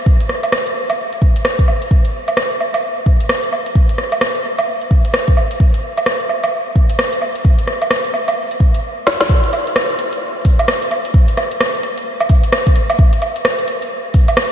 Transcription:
0.06 kick
0.21 closed hi-hat
0.29 cross-stick
0.43 closed hi-hat, low woodblock
0.52 cross-stick
0.67 closed hi-hat
0.90 closed hi-hat, low woodblock
1.13 closed hi-hat
1.22 kick
1.36 closed hi-hat
1.45 cross-stick
1.59 kick, closed hi-hat
1.68 low woodblock
1.82 closed hi-hat
1.91 kick
2.05 closed hi-hat
2.28 closed hi-hat, low woodblock
2.37 cross-stick
2.51 closed hi-hat
2.60 low woodblock
2.74 closed hi-hat, low woodblock
3.06 kick
3.20 closed hi-hat
3.29 cross-stick
3.44 closed hi-hat
3.52 low woodblock
3.66 closed hi-hat
3.75 kick
3.89 closed hi-hat
3.98 cross-stick
4.12 closed hi-hat, low woodblock
4.21 cross-stick
4.35 closed hi-hat
4.58 closed hi-hat, low woodblock
4.81 closed hi-hat
4.91 kick
5.05 closed hi-hat
5.14 cross-stick
5.28 kick, closed hi-hat
5.37 low woodblock
5.51 closed hi-hat
5.60 kick
5.74 closed hi-hat
5.98 closed hi-hat, low woodblock
6.06 cross-stick
6.20 closed hi-hat
6.29 low woodblock
6.44 closed hi-hat, low woodblock
6.76 kick
6.90 closed hi-hat
6.99 cross-stick
7.13 closed hi-hat
7.22 low woodblock
7.36 closed hi-hat
7.45 kick
7.59 closed hi-hat
7.68 cross-stick
7.82 closed hi-hat, low woodblock
7.91 cross-stick
8.05 closed hi-hat
8.14 low woodblock
8.28 closed hi-hat, low woodblock
8.51 closed hi-hat
8.60 kick
8.74 closed hi-hat
9.07 snare
9.21 snare
9.29 kick
9.44 closed hi-hat
9.53 open hi-hat, low woodblock
9.67 closed hi-hat
9.76 cross-stick
9.90 closed hi-hat
9.99 open hi-hat
10.13 closed hi-hat
10.45 kick, open hi-hat
10.59 closed hi-hat, low woodblock
10.68 cross-stick
10.82 closed hi-hat
10.91 open hi-hat, low woodblock
11.05 closed hi-hat
11.14 kick
11.28 closed hi-hat
11.37 cross-stick, open hi-hat, low woodblock
11.52 closed hi-hat
11.61 cross-stick
11.75 closed hi-hat
11.83 open hi-hat
11.98 closed hi-hat
12.20 closed hi-hat, low woodblock
12.29 kick, open hi-hat
12.44 closed hi-hat
12.52 cross-stick
12.67 kick, closed hi-hat
12.76 open hi-hat
12.90 closed hi-hat, low woodblock
12.99 kick
13.13 closed hi-hat
13.22 open hi-hat, low woodblock
13.36 closed hi-hat
13.45 cross-stick
13.59 closed hi-hat
13.68 open hi-hat
13.82 closed hi-hat
14.14 kick, open hi-hat
14.28 closed hi-hat, low woodblock
14.37 cross-stick

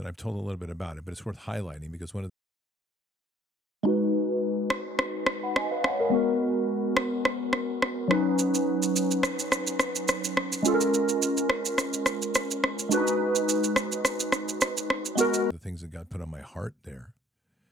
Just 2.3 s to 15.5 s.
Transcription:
3.83 G#3 D#4 F#4
3.88 B4
4.70 cross-stick
4.99 cross-stick
5.26 cross-stick
5.43 F#5 B5
5.56 D#5 G#5, cross-stick
5.71 B4 F5
5.84 C#5 F#5, cross-stick
5.99 A#4 D#5
6.10 G#3 B3 F#4
6.15 A#4
6.97 cross-stick
7.25 cross-stick
7.53 cross-stick
7.82 cross-stick
8.08 F#3 C#4 D#4, cross-stick
8.13 B4
8.39 shaker
8.55 shaker
8.83 shaker
8.96 shaker
9.11 shaker
9.23 cross-stick, shaker
9.39 shaker
9.52 cross-stick, shaker
9.67 shaker
9.79 cross-stick, shaker
9.96 shaker
10.08 cross-stick, shaker
10.24 shaker
10.37 cross-stick
10.52 shaker
10.63 G#3 C#4 F4, shaker
10.68 A4
10.74 A#4
10.81 shaker
10.94 shaker
11.09 shaker
11.22 shaker
11.37 shaker
11.50 cross-stick
11.65 shaker
11.78 cross-stick, shaker
11.93 shaker
12.06 cross-stick, shaker
12.22 shaker
12.35 cross-stick, shaker
12.51 shaker
12.64 cross-stick
12.79 shaker
12.89 G#3 D4 F#4, shaker
12.94 D#4 B4
13.07 shaker
13.35 shaker
13.49 shaker
13.64 shaker
13.76 cross-stick, shaker
13.92 shaker
14.05 cross-stick, shaker
14.20 shaker
14.32 cross-stick, shaker
14.49 shaker
14.61 cross-stick, shaker
14.77 shaker
14.90 cross-stick
15.06 shaker
15.15 G#3 B3 F#4, shaker
15.20 A#4
15.34 shaker

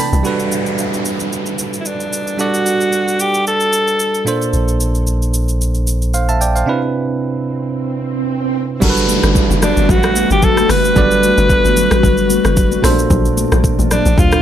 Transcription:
Already playing: C3 E3 C4 D4 E4 B4 D5 G5 A5 B5
0.13 C2, shaker
0.23 G3 D4 F#4 A4 B4, downlifter, shaker
0.40 shaker
0.52 shaker
0.66 shaker
0.78 shaker
0.94 shaker
1.05 shaker
1.20 shaker
1.33 shaker
1.46 shaker
1.59 shaker
1.73 shaker
1.80 E4
1.85 D4, shaker
2.00 shaker
2.13 shaker
2.27 shaker
2.38 G3 D4 F#4 A4 D5, shaker
2.54 shaker
2.66 shaker
2.81 shaker
2.93 shaker
3.08 shaker
3.20 G4, shaker
3.34 shaker
3.47 A4, shaker
3.60 shaker
3.73 shaker
3.88 shaker
4.00 shaker
4.15 shaker
4.25 A#2 A#3 D4 A4 C5, shaker
4.42 shaker
4.53 A#1, shaker
4.68 shaker
4.80 shaker
4.95 shaker
5.07 shaker
5.22 shaker
5.34 shaker
5.48 shaker
5.61 shaker
5.75 shaker
5.87 shaker
6.02 shaker
6.14 C5 F5, shaker
6.29 E5 A5, shaker
6.41 D5 G5, shaker
6.56 C5 F5, shaker
6.66 C3 C4 D4 E4 B4, swell
8.80 G1 G3 A3 B3 D4 F#4 A4 A#4, kick, crash, downlifter, low conga, shaker
8.90 B4
8.97 shaker
9.09 high conga, shaker
9.23 G1, cross-stick, shaker
9.35 kick, shaker
9.50 F#1, high conga, shaker
9.62 D4, cross-stick, low conga, shaker
9.77 G1, shaker
9.89 A1 F#4, kick, low conga, shaker
10.03 cross-stick, shaker
10.16 high conga, shaker
10.31 G1 G4, shaker
10.42 A4, kick, low conga, shaker
10.57 cross-stick, high conga, shaker
10.69 F#1 B4, cross-stick, open hi-hat, shaker
10.85 shaker
10.95 G1 G3 D4 F#4 A4 D5, kick, low conga, shaker
11.11 shaker
11.23 high conga, shaker
11.38 G1, shaker
11.50 kick, shaker
11.64 G1, high conga, shaker
11.76 low conga, shaker
11.91 A1, cross-stick, shaker
12.03 G1, kick, low conga, shaker
12.17 shaker
12.30 high conga, shaker
12.45 F#1, cross-stick, shaker
12.57 kick, low conga, shaker
12.72 high conga, shaker
12.82 A#1 A#2 C3 A#3 C4 D4 A4 C5, cross-stick, open hi-hat, shaker
12.90 D4
12.99 shaker
13.10 A#1, kick, low conga, shaker
13.25 shaker
13.37 high conga, shaker
13.52 A#1, cross-stick, shaker
13.64 kick, shaker
13.79 A1, high conga, shaker
13.91 D4, cross-stick, low conga, shaker
14.06 A#1, shaker
14.17 D2 F4, kick, low conga, shaker
14.32 cross-stick, shaker

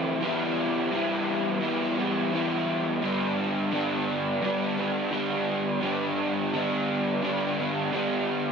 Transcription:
Already playing: E3 A3 C4 E4
0.21 E3 G3 B3 E4
0.91 E3 G3 B3 E4
1.61 E3 G3 B3 E4
1.97 G3 B3 E4
2.32 E3 G3 B3 E4
3.02 G2 D3 G3 B3 D4
3.71 D3 G3 B3 D4
4.42 G2 D3 G3 B3 D4
4.77 G3 B3 D4
5.11 D3 G3 B3 D4
5.80 G2 D3 G3 B3 D4
6.53 D3 G3 B3 D4
7.22 G2 D3 G3 B3 D4
7.57 G3 B3 D4
7.92 D3 G3 B3 D4

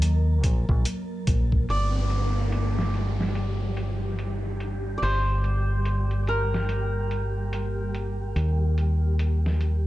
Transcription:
Already playing: D#2 F#3 A#3 A#4 D#5 A6
0.02 closed hi-hat
0.44 A#1, kick, closed hi-hat
0.69 A#1, kick
0.85 closed hi-hat
1.27 A#1, kick, closed hi-hat
1.52 kick
1.69 G1 G3 A#3 G4 A#4 D5, closed hi-hat, downlifter
2.10 closed hi-hat
2.52 closed hi-hat
2.79 snare
2.94 closed hi-hat
3.21 snare
3.35 closed hi-hat
3.77 closed hi-hat
4.19 closed hi-hat
4.60 closed hi-hat
4.98 D5
5.02 G1 C5, open hi-hat
5.44 closed hi-hat
5.85 closed hi-hat
6.11 closed hi-hat
6.27 A#4, closed hi-hat
6.54 snare
6.69 closed hi-hat
7.11 closed hi-hat
7.53 closed hi-hat
7.95 closed hi-hat
8.36 D#2, closed hi-hat
8.78 closed hi-hat
9.19 closed hi-hat
9.46 snare
9.61 closed hi-hat

